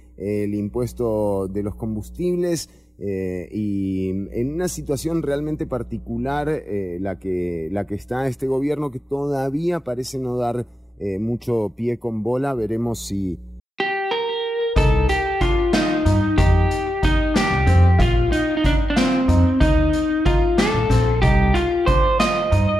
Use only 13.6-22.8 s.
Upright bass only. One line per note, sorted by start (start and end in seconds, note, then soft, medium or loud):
14.76 15.02 C2 medium
16.06 16.18 G2 medium
16.38 16.64 F2 medium
17.51 17.64 C2 medium
17.67 18.01 F2 medium
18.00 18.25 A#1 medium
19.28 19.41 F2 medium
19.61 19.87 D2 medium
20.74 20.87 A#1 medium
20.90 21.23 A#1 medium
21.23 21.49 C2 medium
22.52 22.65 G2 medium